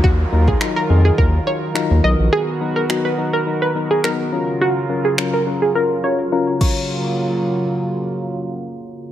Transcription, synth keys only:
\new Staff \with { instrumentName = "Synth keys" } { \time 4/4 \key fis \major \tempo 4 = 105 <fis dis' eis' ais'>8 <fis dis' eis' ais'>8 <fis dis' eis' ais'>8 <fis dis' eis' gis'>8 <fis dis' eis' ais'>8 <fis dis' eis' ais'>8 <fis dis' eis' ais'>8 <fis b dis' ais'>8~ | <fis b dis' ais'>8 <fis b dis' ais'>8 <fis b dis' fis'>8 <fis b dis' ais'>8 <fis b dis' ais'>8 <fis b dis' ais'>8 <fis b dis' ais'>8 <fis cis' eis' ais'>8~ | <fis cis' eis' ais'>8 <fis cis' eis' ais'>8 <fis cis' eis' ais'>8 <fis cis' eis' ais'>8 <fis cis' eis' ais'>8 <fis cis' eis' ais'>8 <fis cis' eis' ais'>8 <fis cis' eis' ais'>8~ | <fis cis' eis' ais'>1 | }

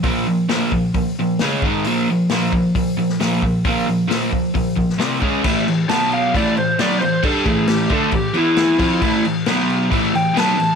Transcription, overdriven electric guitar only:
\new Staff \with { instrumentName = "Overdriven electric guitar" } { \clef bass \time 4/4 \key bes \lydian \tempo 4 = 134 <bes, f bes>8 <bes, f>8 <bes, f bes>8 <bes, f>8 <bes, f>8 <bes, f>8 <cis gis cis'>8 <gis, dis gis>8 | <bes, f bes>8 <bes, f>8 <bes, f bes>8 <bes, f>8 <bes, f>8 <bes, f>8 <bes, f bes>8 <bes, f>8 | <bes, f bes>8 <bes, f>8 <bes, f bes>8 <bes, f>8 <bes, f>8 <bes, f>8 <c g c'>8 <cis gis cis'>8 | <a, e a>8 <a, e>8 <b, fis b>4 <a, e a>8 <a, e>8 <b, fis b>8 <a, e>8 |
<g d' g'>8 <a, e a>4 <d a d'>8 <a, e>8 <e b e'>4 <f c' f'>8 | <a, e a>8 <a, e>8 <b, fis b>4 <a, e a>8 <a, e>8 <b, fis b>8 <a, e>8 | }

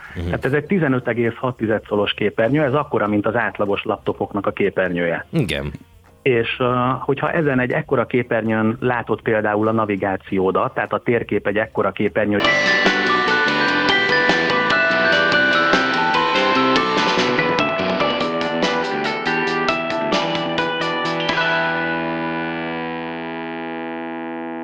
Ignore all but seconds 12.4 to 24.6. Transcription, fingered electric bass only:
\new Staff \with { instrumentName = "Fingered electric bass" } { \clef bass \time 7/8 \key e \minor \tempo 4 = 145 g,,8 b,,16 r16 g,8 b,,8 b,,16 r16 d,8 f,,8 | e,,8 g,,16 r16 e,8 a,,8 g,,16 r16 b,,8 e,8 | c,8 e,16 r16 c8 e,8 e,16 r16 g,8 c8 | b,,8 d,16 r16 b,8 e,8 d,16 r16 fis,8 d,16 r16 |
e,8. e,16 r16 e,16 r16 d,8 r16 e,8 e,8 | e,8 r16 d,16 r16 e8 e,8 r16 e,16 r16 e8 | e,2.~ e,8~ | e,2.~ e,8 | }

